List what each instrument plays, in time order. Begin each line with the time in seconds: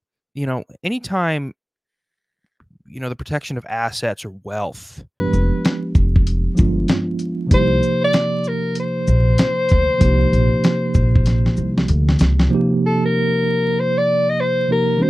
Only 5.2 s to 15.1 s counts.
Already playing: tine electric piano F3 G#3 B3 D4 G4, soprano saxophone B4
5.33 upright bass F1, shaker
5.65 snare, closed hi-hat
5.95 upright bass F1, kick, shaker
6.16 kick
6.27 closed hi-hat
6.55 upright bass G1, tine electric piano F3 G#3 B3 D4 F4, kick, shaker
6.88 snare, closed hi-hat
7.19 closed hi-hat, shaker
7.47 tine electric piano C3 F3 A#3
7.51 upright bass C2, tine electric piano D#4 G4, soprano saxophone C5, kick, closed hi-hat
7.83 shaker
8.04 soprano saxophone D5
8.13 snare, closed hi-hat
8.44 soprano saxophone A#4, shaker
8.75 closed hi-hat
8.80 soprano saxophone C5
9.07 upright bass A#1, shaker
9.38 snare, closed hi-hat
9.69 upright bass D2, kick, closed hi-hat, shaker
9.98 upright bass C2, tine electric piano C3 F3 A#3, kick, closed hi-hat
10.02 tine electric piano D#4 G4
10.33 upright bass A#1, closed hi-hat, shaker
10.64 snare, closed hi-hat
10.94 upright bass A#1, kick, shaker
11.15 kick
11.26 snare, closed hi-hat
11.46 snare
11.57 upright bass C2, shaker
11.78 snare
11.88 upright bass D2, closed hi-hat
12.09 snare
12.19 upright bass C#2, snare, closed hi-hat, shaker
12.40 snare
12.49 tine electric piano C3 F3 A#3 D#4
12.54 tine electric piano G4
12.86 soprano saxophone A4
13.05 soprano saxophone A#4
13.79 soprano saxophone C5
13.98 soprano saxophone D5
14.29 soprano saxophone D#5
14.40 soprano saxophone C5
14.68 tine electric piano C3 F3 A#3 D#4 G4, soprano saxophone A#4
14.97 tine electric piano E3 G#3 C4
15.01 tine electric piano D4 F#4, soprano saxophone C5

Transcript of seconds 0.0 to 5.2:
you know, anytime you know the protection of assets or wealth